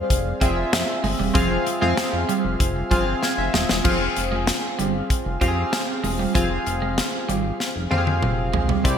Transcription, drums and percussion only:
0.10 kick medium
0.10 closed hi-hat loud
0.41 kick medium
0.41 closed hi-hat medium
0.73 snare loud
0.73 closed hi-hat medium
1.04 open hi-hat medium
1.35 kick loud
1.35 closed hi-hat loud
1.67 closed hi-hat medium
1.97 snare loud
1.97 closed hi-hat loud
2.29 closed hi-hat medium
2.60 kick medium
2.60 closed hi-hat medium
2.91 kick medium
2.91 closed hi-hat medium
3.23 snare medium
3.54 snare medium
3.69 snare medium
3.85 kick loud
3.85 crash medium
4.16 closed hi-hat medium
4.47 snare loud
4.47 closed hi-hat medium
4.79 closed hi-hat medium
5.10 kick medium
5.10 closed hi-hat medium
5.41 kick medium
5.41 closed hi-hat medium
5.73 snare loud
5.73 closed hi-hat medium
6.04 open hi-hat medium
6.35 kick loud
6.35 closed hi-hat medium
6.67 closed hi-hat medium
6.98 snare loud
6.98 closed hi-hat medium
7.29 closed hi-hat medium
7.60 snare medium
7.91 high tom medium
8.07 high tom medium
8.23 mid tom medium
8.54 floor tom medium
8.69 floor tom medium
8.85 kick loud
8.85 closed hi-hat medium

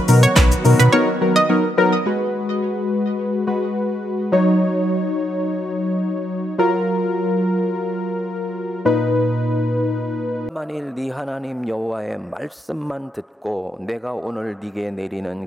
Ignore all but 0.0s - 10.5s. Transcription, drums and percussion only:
0.08 open hi-hat medium
0.08 shaker medium
0.23 closed hi-hat medium
0.23 shaker medium
0.36 kick loud
0.36 snare medium
0.36 clap loud
0.36 closed hi-hat medium
0.36 shaker medium
0.52 closed hi-hat medium
0.52 shaker medium
0.65 open hi-hat medium
0.65 shaker soft
0.80 closed hi-hat medium
0.80 shaker medium

